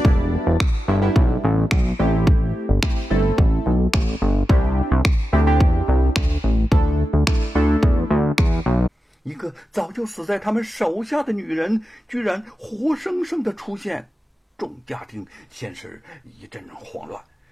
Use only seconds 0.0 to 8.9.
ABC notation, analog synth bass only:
X:1
M:4/4
L:1/16
Q:1/4=108
K:Em
V:1 name="Analog synth bass" clef=bass
E,,,3 E,,, z2 G,,,2 B,,,2 A,,,2 B,,,2 A,,,2- | A,,,3 G,,, z2 G,,,2 A,,,2 B,,,2 A,,,2 G,,,2 | C,,3 C,, z2 D,,2 E,,2 C,,2 D,,2 A,,,2 | D,,3 D,, z2 D,,2 E,,2 D,,2 E,,2 B,,,2 |]